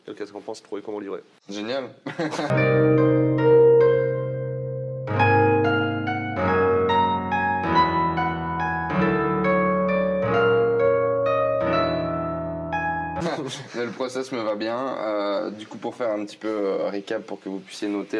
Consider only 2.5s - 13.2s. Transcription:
harp
Already playing: C3 C4 A#4 C5 D#5
2.50 G3 A#3
2.55 D#4 D5
2.98 C5
3.38 A#4
3.80 C5
5.07 G#2 G#3
5.13 A#3 C4
5.19 G#5
5.64 F5
6.07 F#5
6.36 F#2 G#3
6.42 A#3 C#4
6.48 G#5
6.89 A#5
7.32 G#5
7.63 E2 G#3
7.69 B3 F#4
7.75 B5
8.17 F#5
8.60 G#5
8.90 D2 F#3
8.96 D4 E4
9.01 A4
9.44 C#5
9.88 D5
10.22 A#2 G#3
10.28 C#4 F4
10.34 F5
10.79 C#5
11.26 D#5
11.60 E2 G#3
11.66 D4 F#4
11.73 E5
12.72 G#5
13.16 F#2

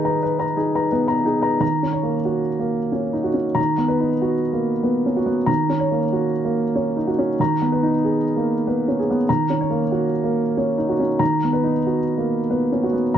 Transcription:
upright piano
Already playing: D#3 D#4 G#4 B4 A#5
0.05 B4 A#5
0.23 B4
0.39 B4 A#5
0.56 D#4 G#4
0.75 B4 A#5
0.92 B3 B4
1.07 B4 A#5
1.25 D#4 G#4
1.42 B4 A#5
1.60 D#3 A#5
1.83 C#4
1.93 C#5
2.03 A#3
2.25 F#4
2.59 A#3
2.92 C#4 C#5
3.13 D#4
3.24 F#4
3.34 C#4
3.55 D#3 A#5
3.78 B3
3.88 B4
4.00 D#4
4.22 F#4
4.53 A#3
4.83 B3 B4
5.06 C#4
5.16 F#4
5.26 B3
5.46 D#3 A#5
5.69 C#4
5.80 C#5
5.91 A#3
6.13 F#4
6.45 A#3
6.75 C#4 C#5
6.97 D#4
7.07 F#4
7.19 C#4
7.40 D#3 A#5
7.62 B3
7.72 B4
7.83 D#4
8.04 G#4
8.36 A#3
8.67 B3 B4
8.88 C#4
9.00 G#4
9.11 B3
9.29 D#3 A#5
9.50 C#4
9.61 C#5
9.70 A#3
9.92 F#4
10.24 A#3
10.57 C#4 C#5
10.78 D#4
10.89 F#4
11.00 C#4
11.19 D#3 A#5
11.44 B3
11.53 B4
11.64 D#4
11.87 F#4
12.18 A#3
12.50 B3 B4
12.72 C#4
12.83 F#4
12.93 B3
13.14 A#5

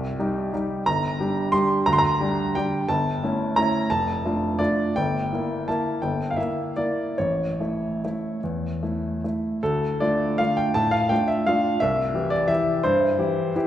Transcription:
upright piano
Already playing: C2 G5
0.19 G3 D#4 G4
0.53 G3 D#4 G4
0.86 G1 A#5
1.20 G3 D4 G4
1.52 G3 D4 G4 C6
1.86 D2 A#5
1.93 C6
1.98 A#5
2.20 G3 D4 G4
2.55 G3 D4 G4 G5
2.88 G1 A5
3.23 A3 C#4 E4
3.56 A3 C#4 E4 A#5
3.90 F1 A5
4.25 A3 D4 F4
4.59 A3 D4 F4 D5
4.96 G1 G5
5.33 A#3 E4
5.68 A#3 E4 A5
6.02 G1 G5
6.31 F5
6.36 A#3 E4 E5
6.76 A#3 E4 D5
7.18 A1 C#5
7.61 A3 E4
8.05 A3 E4
8.43 E2
8.83 A3 E4
9.24 A3 E4
9.63 D2 A4
10.00 A3 D4 F4 D5
10.38 A3 D4 F4 F5
10.57 G5
10.74 A2 A5
10.91 F5
11.09 A3 D4 F4 G5
11.28 E5
11.46 A3 D4 F4 F5
11.80 C2 E5
12.14 E3 E4 G4
12.30 D5
12.48 E3 E4 G4 E5
12.83 G2 C5
13.19 E3 E4 G4
13.55 E3 E4 G4

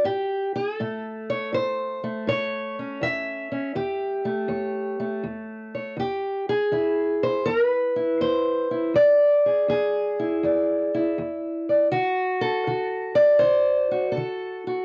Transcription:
steel-string acoustic guitar
0.04 A2 G4
0.55 G#4
0.75 A4
0.80 A2 A3
1.30 C#5
1.52 A2 C5
2.04 A3
2.27 A2 C#5
2.79 C#4
3.01 E2 E5
3.52 C#4
3.75 E2 G4
4.25 A3
4.48 E2 C#5
5.00 A3
5.23 E2
5.75 C#5
5.97 E2 G4
6.49 G#4
6.72 E2 E4
7.23 C5
7.46 E2 A#4
7.66 B4
7.96 E4
8.21 E2 C5
8.71 E4
8.94 E2 D5
9.46 G#4
9.68 E2 G#4
10.20 E4
10.43 E2 D5
10.94 E4
11.18 E2
11.69 D5
11.92 D3 F#4
12.41 A4
12.67 D3 F#4
13.15 D5
13.39 D3 C5
13.91 F#4
14.12 A4
14.17 D3
14.67 F#4

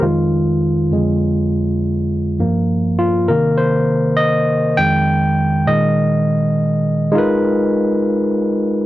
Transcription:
tine electric piano
0.01 F2 D#3 G#3 F4
0.91 F2 D3 G#3
2.39 G2 F3 A#3
2.99 F4
3.28 C3 D#3 A#3 A#4
3.58 C5
4.17 D#5
4.77 F2 D#3 G#3 G5
5.66 A#2 D#3 G#3 D#5
7.12 G#3 D#4 F4
7.17 A#4 B4

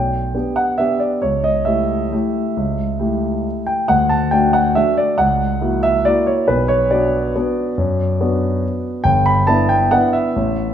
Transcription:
grand piano
Already playing: B1 G5
0.34 B3 D4 G4
0.56 F#5
0.78 B3 D4 G4 E5
1.00 D5
1.22 C#2 C#5
1.44 D#5
1.65 A3 E4 G4 E5
2.12 A3 E4 G4
2.57 C#2
2.99 A3 E4 G4
3.67 G5
3.88 D2 F#5
4.09 A5
4.31 A3 D4 F#4 G5
4.53 F#5
4.75 A3 D4 F#4 E5
4.97 D5
5.18 C#2 F#5
5.61 A#3 E4 F#4
5.83 E5
6.05 A#3 E4 F#4 D5
6.27 C#5
6.48 B1 B4
6.68 C#5
6.91 B3 D4 F#4 D5
7.36 B3 D4 F#4
7.78 F#2
8.21 B3 D4 F#4
9.04 G1 G5
9.26 B5
9.47 B3 D4 E4 A5
9.69 G5
9.91 B3 D4 E4 F#5
10.13 E5
10.36 A1

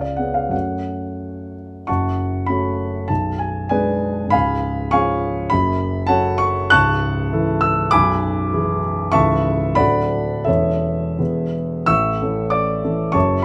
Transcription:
grand piano
Already playing: C#2
0.01 D5
0.16 B3 C#4 G#4 F#5
0.34 F5
0.49 F#2 A3 C#4 F#4 F#5
1.87 F#1 F#2 F#5 A5 C#6
2.46 A3 C#4 F#4 B5
3.08 B0 B1 A5
3.39 G#5
3.69 G#3 D4 G#4 B4 D5 G#5
4.27 C#1 B5
4.32 C#2 F5 G#5
4.91 F3 C#4 G#4 F5 G#5 C#6
5.50 F#1 F#2 B5
6.07 F#3 C#4 A4 C#5 F#5 A5
6.38 C#6
6.70 C#1 C#2 A5 C#6 F#6
7.32 E3 E4 A4
7.61 E6
7.91 B0 B1 G#5 B5 D6
8.53 E3 E4 G#4
9.12 C#1 C#2 E3 E4 A4 E5 A5 C#6
9.75 D1 D2 F#3 D4 A4 D5 F#5 B5
10.44 E1 E2 E3 C#4 A4 C#5 E5
11.19 E1 E2 E3 B3 G#4
11.86 A1 A2 E5 C#6 E6
12.22 E3 C#4 A4
12.50 D5 D6
12.84 E3 C#4 A4
13.12 F#1 F#2 C#5 A5 C#6

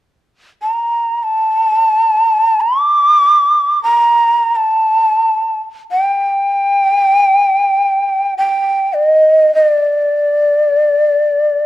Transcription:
shakuhachi
0.62 A#5
1.23 A5
2.61 D6
3.83 A#5
4.55 A5
5.91 G5
8.38 G5
8.93 D#5
9.55 D#5
9.67 D5

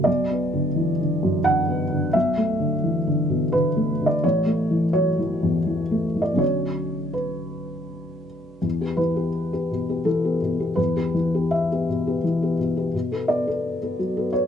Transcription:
felt piano
0.04 B1 D5
0.30 B3
0.53 D3
0.76 E3
1.00 D3
1.23 F#2
1.44 D3 F#5
1.68 B3
1.92 D3
2.13 B1 E5
2.37 A3
2.60 D3
2.84 E3
3.07 D3
3.29 B2
3.52 D3 B4
3.77 A3
4.01 D3
4.06 D5
4.24 A1 C#5
4.46 A3
4.71 E3
4.93 F#3 C#5
5.19 E3
5.43 E2
5.67 E3
5.91 A3
6.16 E3
6.22 D5
6.34 B1 D3 C#4 F#4
6.38 C#5
7.13 B4
8.62 E2
8.81 B3 G4
8.97 E3 B4
9.16 B3 G4
9.53 B3 G4
9.71 B2
9.89 B3 G4
10.05 E3 A4
10.24 B3 G4
10.42 B2
10.59 B3 G4
10.75 E2 B4
10.96 B3 G4
11.14 E3
11.34 B3 G4
11.51 E5
11.72 B3 G4
11.89 B2
12.07 B3 G4
12.24 E3
12.42 B3 G4
12.59 B2
12.77 B3 G4
12.94 B2
13.12 B3 A4
13.28 B3 D5
13.47 B3 A4
13.82 B3 A4
13.99 F#3
14.17 B3 A4
14.33 B3 C#5

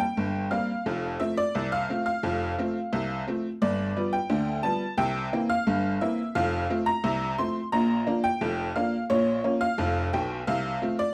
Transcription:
honky-tonk piano
0.00 G5
0.17 G1 G2
0.51 G3 A#3 C4 F5
0.86 F1 F2
1.20 F3 A3 C4 E5
1.37 D5
1.55 C2 C3
1.72 F5
1.89 F3 A3 C4
2.06 F5
2.23 F1 F2
2.58 F3 A3 C4
2.93 C2 C3
3.27 F3 A3 C4
3.62 G1 G2 D5
3.96 F3 G3 B3
4.13 G5
4.30 D2 D3
4.63 F3 G3 B3 A5
4.98 C2 C3 G5
5.33 E3 A#3 C4
5.50 F5
5.67 G1 G2
6.01 E3 A#3 C4 E5
6.35 F1 F2 F5
6.70 F3 A3 C4
6.86 A#5
7.04 C2 C3
7.38 F3 A3 C4 C6
7.72 A#1 A#2 A#5
8.07 F3 A#3 D4
8.24 G5
8.41 F1 F2
8.76 F3 A#3 D4 F5
9.10 A#1 A#2 C#5
9.44 F3 A#3 C#4
9.61 F5
9.78 F1 F2
10.13 B1 B2 G5
10.47 C2 C3 F5
10.82 F3 A3 C4
10.99 D5

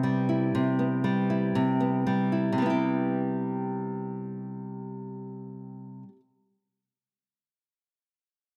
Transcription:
nylon-string guitar
Already playing: C3 B3 E4 G4
0.03 G3
0.29 E4
0.55 C3
0.79 B3
1.04 G3
1.30 E4
1.55 C3
1.80 B3
2.07 G3
2.32 E4
2.52 C3
2.58 G3
2.62 B3 E4
2.70 G4

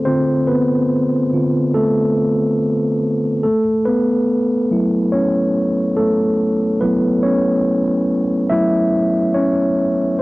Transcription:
tine electric piano
Already playing: C4 C5
0.05 D3 C4 F4 C5
0.48 B3 B4
1.33 D3 C4 F4
1.75 A3 A4
3.43 A3 A4
3.85 B3 B4
4.71 F#3 A3 E4
5.12 C#4 C#5
5.96 A3 A4
6.81 F#3 A3 B3 E4 B4
7.23 C#4 C#5
8.50 F#3 A3 E4 E5
9.34 C#4 C#5

